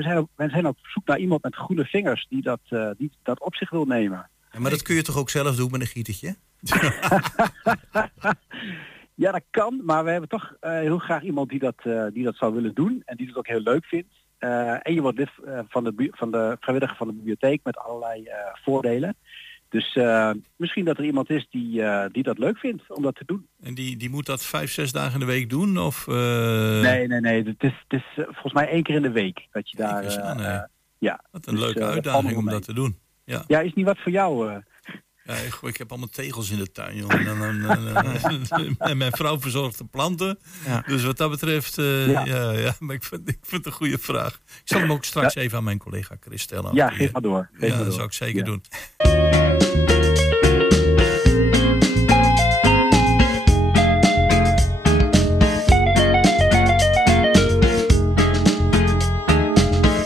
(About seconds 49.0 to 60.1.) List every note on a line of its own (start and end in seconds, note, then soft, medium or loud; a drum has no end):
49.00 51.22 F#3 medium
49.00 49.25 C#4 medium
49.00 51.22 C#5 medium
49.00 49.52 D#5 loud
49.04 49.58 D#2 medium
49.04 49.25 F4 medium
49.04 49.25 F#4 medium
49.04 kick loud
49.04 closed hi-hat medium
49.31 49.50 D#3 medium
49.31 49.50 F#3 medium
49.31 50.12 C#4 medium
49.31 49.50 C#4 medium
49.31 50.12 F4 medium
49.31 49.50 F4 medium
49.31 50.12 F#4 medium
49.31 closed hi-hat medium
49.52 49.86 C#5 loud
49.61 snare loud
49.61 closed hi-hat medium
49.75 49.85 D#2 medium
49.88 50.30 D#2 medium
49.88 50.05 D#3 medium
49.88 50.05 F#3 medium
49.88 50.05 C#4 medium
49.88 50.06 F4 medium
49.88 50.16 A#4 medium
49.88 closed hi-hat medium
50.03 closed hi-hat soft
50.16 50.31 C#5 medium
50.16 closed hi-hat medium
50.32 50.58 A#4 medium
50.42 50.54 C#2 medium
50.42 50.60 D#3 medium
50.42 50.60 F#3 medium
50.42 51.03 C#4 medium
50.42 50.60 C#4 medium
50.42 51.03 F4 medium
50.42 50.61 F4 medium
50.42 51.03 F#4 medium
50.42 closed hi-hat medium
50.60 50.99 A#4 medium
50.71 50.82 D#2 loud
50.71 snare loud
50.71 closed hi-hat medium
50.85 50.95 D#2 medium
50.98 51.15 D#3 medium
50.98 51.15 F#3 medium
50.98 51.16 C#4 medium
50.98 51.16 F4 medium
50.98 51.53 A#4 medium
50.98 kick medium
50.98 open hi-hat medium
51.13 muted fingered electric bass stroke soft
51.25 51.79 A#1 loud
51.25 51.46 C4 medium
51.25 51.46 C#4 medium
51.25 55.64 G#4 medium
51.25 51.46 G#4 medium
51.25 53.45 C5 medium
51.25 kick loud
51.25 closed hi-hat medium
51.53 51.70 A#3 medium
51.53 52.33 C4 medium
51.53 52.33 C#4 medium
51.53 51.71 C#4 medium
51.53 51.71 G#4 medium
51.53 52.34 G#4 medium
51.53 51.71 C5 medium
51.53 closed hi-hat medium
51.82 snare loud
51.82 closed hi-hat medium
51.96 52.06 A#1 medium
51.96 closed hi-hat soft
52.09 52.51 A#1 medium
52.09 52.26 A#3 medium
52.09 52.26 C#4 medium
52.09 52.27 G#4 medium
52.09 52.27 C5 medium
52.09 52.37 G#5 loud
52.09 closed hi-hat medium
52.23 closed hi-hat soft
52.37 52.65 F5 medium
52.37 closed hi-hat medium
52.51 closed hi-hat soft
52.64 52.75 G#1 medium
52.64 52.81 A#3 medium
52.64 53.24 C4 medium
52.64 53.24 C#4 medium
52.64 52.81 C#4 medium
52.64 53.24 G#4 medium
52.64 52.82 G#4 medium
52.64 52.82 C5 medium
52.64 52.96 A#5 medium
52.64 closed hi-hat medium
52.92 53.03 A#1 loud
52.92 53.74 G#5 medium
52.92 snare loud
52.92 closed hi-hat medium
53.06 53.17 A#1 medium
53.06 closed hi-hat soft
53.19 53.36 A#3 medium
53.19 53.37 C#4 medium
53.19 53.37 G#4 medium
53.19 53.37 C5 medium
53.19 kick medium
53.19 open hi-hat medium
53.34 muted fingered electric bass stroke soft
53.34 closed hi-hat soft
53.47 54.01 F1 loud
53.47 53.67 A3 medium
53.47 55.66 A3 medium
53.47 55.66 D#4 medium
53.47 53.68 D#4 medium
53.47 53.68 G#4 medium
53.47 kick loud
53.47 closed hi-hat medium
53.74 53.92 F3 medium
53.74 54.54 A3 medium
53.74 53.92 A3 medium
53.74 54.55 D#4 medium
53.74 53.92 D#4 medium
53.74 54.55 G#4 medium
53.74 53.93 G#4 medium
53.74 snare soft
53.74 closed hi-hat medium
53.78 54.03 F5 medium
54.03 54.57 F5 loud
54.03 snare loud
54.03 closed hi-hat medium
54.17 54.27 F1 medium
54.30 54.73 F1 medium
54.30 54.47 F3 medium
54.30 54.47 A3 medium
54.30 54.48 D#4 medium
54.30 54.48 G#4 medium
54.30 closed hi-hat medium
54.45 closed hi-hat soft
54.58 kick medium
54.58 closed hi-hat medium
54.85 54.97 D#2 medium
54.85 55.02 F3 medium
54.85 55.45 A3 medium
54.85 55.03 A3 medium
54.85 55.46 D#4 medium
54.85 55.03 D#4 medium
54.85 55.46 G#4 medium
54.85 55.03 G#4 loud
54.85 54.99 G#5 medium
54.85 snare soft
54.85 closed hi-hat medium
55.00 55.12 F5 medium
55.00 kick medium
55.13 55.24 F1 loud
55.13 55.39 D#5 medium
55.13 snare loud
55.13 closed hi-hat medium
55.28 55.38 F1 medium
55.41 55.58 F3 medium
55.41 55.58 A3 medium
55.41 55.59 D#4 loud
55.41 55.59 G#4 loud
55.41 55.67 D#5 medium
55.41 kick medium
55.41 open hi-hat medium
55.56 muted fingered electric bass stroke soft
55.67 56.22 F#1 medium
55.67 55.88 A#3 medium
55.67 57.87 A#3 medium
55.67 55.88 F4 medium
55.67 57.87 F4 medium
55.67 55.89 G#4 medium
55.67 kick loud
55.67 closed hi-hat medium
55.72 55.84 F#5 loud
55.86 55.98 F5 medium
55.95 56.13 F#3 medium
55.95 56.76 A#3 medium
55.95 56.13 A#3 medium
55.95 56.14 C#4 medium
55.95 56.76 F4 medium
55.95 56.14 F4 medium
55.95 56.76 G#4 medium
55.95 closed hi-hat medium
55.99 56.12 D#5 medium
56.14 56.25 F#5 loud
56.24 56.39 F5 medium
56.24 snare loud
56.24 closed hi-hat medium
56.39 56.49 F#1 medium
56.39 56.52 D#5 medium
56.39 closed hi-hat soft
56.51 56.94 F#1 medium
56.51 56.68 F#3 medium
56.51 56.69 A#3 medium
56.51 56.69 C#4 medium
56.51 56.69 F4 medium
56.51 56.67 F#5 medium
56.51 closed hi-hat medium
56.66 56.80 F5 medium
56.66 closed hi-hat soft
56.79 56.95 D#5 medium
56.79 closed hi-hat medium
56.93 57.08 F#5 medium
56.93 closed hi-hat soft
57.06 57.18 F1 medium
57.06 57.24 F#3 medium
57.06 57.67 A#3 medium
57.06 57.24 A#3 medium
57.06 57.24 C#4 medium
57.06 57.67 F4 medium
57.06 57.25 F4 medium
57.06 57.67 G#4 medium
57.06 57.22 F5 loud
57.06 snare soft
57.06 closed hi-hat medium
57.24 57.36 D#5 medium
57.34 57.46 F#1 loud
57.34 57.90 A#4 medium
57.34 snare loud
57.34 closed hi-hat medium
57.49 57.59 F#1 medium
57.49 closed hi-hat soft
57.62 57.79 F#3 medium
57.62 57.79 A#3 medium
57.62 57.80 C#4 medium
57.62 57.80 F4 medium
57.62 kick medium
57.62 open hi-hat medium
57.77 muted fingered electric bass stroke soft
57.77 snare soft
57.77 closed hi-hat soft
57.89 58.43 F1 loud
57.89 58.10 A3 medium
57.89 60.05 A3 medium
57.89 58.10 D#4 medium
57.89 60.05 D#4 medium
57.89 60.05 G#4 medium
57.89 58.11 G#4 medium
57.89 kick loud
57.89 closed hi-hat medium
58.17 58.35 F3 medium
58.17 58.97 A3 medium
58.17 58.35 A3 medium
58.17 58.98 D#4 medium
58.17 58.35 D#4 medium
58.17 58.98 G#4 medium
58.17 58.36 G#4 loud
58.17 snare soft
58.17 closed hi-hat medium
58.33 snare soft
58.46 snare loud
58.46 closed hi-hat medium
58.60 58.70 F1 medium
58.73 59.16 F1 medium
58.73 58.90 F3 medium
58.73 58.90 A3 loud
58.73 58.91 D#4 loud
58.73 58.91 G#4 loud
58.73 closed hi-hat medium
58.87 closed hi-hat soft
59.01 closed hi-hat medium
59.28 59.40 D#2 medium
59.28 59.45 F3 medium
59.28 59.88 A3 medium
59.28 59.46 A3 medium
59.28 59.89 D#4 medium
59.28 59.46 D#4 medium
59.28 59.89 G#4 loud
59.28 59.46 G#4 medium
59.28 59.54 A5 medium
59.28 closed hi-hat medium
59.56 59.67 F1 loud
59.56 59.82 F5 medium
59.56 snare loud
59.56 closed hi-hat medium
59.71 59.81 F1 medium
59.71 snare soft
59.84 60.01 F3 loud
59.84 60.01 A3 medium
59.84 60.01 D#4 medium
59.84 60.02 G#4 loud
59.84 60.05 D#5 medium
59.84 kick medium
59.84 open hi-hat medium
59.99 muted fingered electric bass stroke soft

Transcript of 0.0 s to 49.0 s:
zijn, op, we zijn op zoek naar iemand met groene vingers die dat, eh, die dat op zich wil nemen. Ja, maar dat kun je toch ook zelf doen met een gietertje? Ja, dat kan, maar we hebben toch eh, heel graag iemand die dat, eh, die dat zou willen doen en die het ook heel leuk vindt. Eh, en je wordt lid eh, van, de, bu- van de vrijwilliger van de bibliotheek met allerlei eh, voordelen. Dus eh, misschien dat er iemand is die, eh, die dat leuk vindt om dat te doen. En die, die moet dat vijf, zes dagen in de week doen? Of, eh, nee, nee, nee. Het is, het is volgens mij één keer in de week dat je daar... aan, ja, Wat een Dus, leuke uitdaging om dat te doen. Ja. ja, is niet wat voor jou. eh. Ja, ik, ik heb allemaal tegels in de tuin, joh. En, dan- en mijn vrouw verzorgt de planten. Ja. Dus wat dat betreft, eh, ja. Ja. Ja, maar ik vind, ik vind het een goede vraag. Ik zal hem ook straks even aan mijn collega Chris stellen. ja, geef maar door. Geef ja, maar dat zou ik zeker doen.